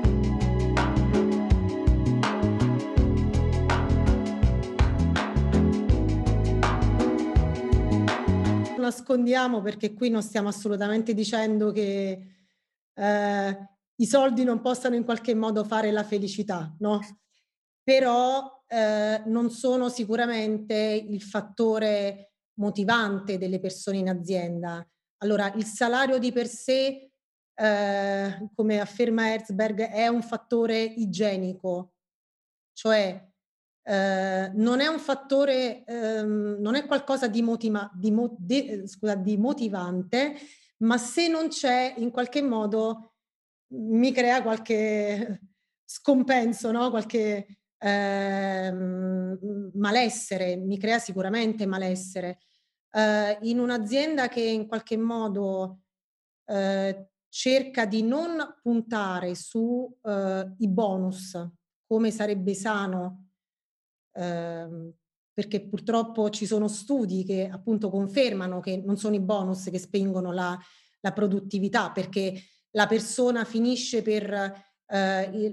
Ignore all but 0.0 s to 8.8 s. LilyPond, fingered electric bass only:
\new Staff \with { instrumentName = "Fingered electric bass" } { \clef bass \time 4/4 \key gis \minor \tempo 4 = 82 b,,8 b,,8. b,,16 r8 fis,16 r16 b,,16 b,16 r16 gis,16 b,16 r16 | e,,8 e,,8. e,,16 r8 b,,16 r16 e,,16 e,16 r16 cis,16 e,16 r16 | gis,,8 gis,,8. gis,,16 r8 dis,16 r16 gis,,16 gis,16 r16 fis,16 gis,16 r16 | }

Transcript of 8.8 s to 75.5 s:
nascondiamo perché qui non stiamo assolutamente dicendo che eh, i soldi non possano in qualche modo fare la felicità, no? Però eh, non sono sicuramente il fattore motivante delle persone in azienda. Allora, il salario di per sé eh, come afferma Herzberg, è un fattore igienico, cioè eh, non è un fattore, ehm, non è qualcosa di, motiva, di, mo, de, scusa, di motivante, ma se non c'è in qualche modo mi crea qualche scompenso, no? qualche eh, malessere, mi crea sicuramente malessere. Eh, in un'azienda che in qualche modo eh, cerca di non puntare sui eh, bonus come sarebbe sano, eh, perché purtroppo ci sono studi che appunto confermano che non sono i bonus che spingono la, la produttività, perché la persona finisce per eh,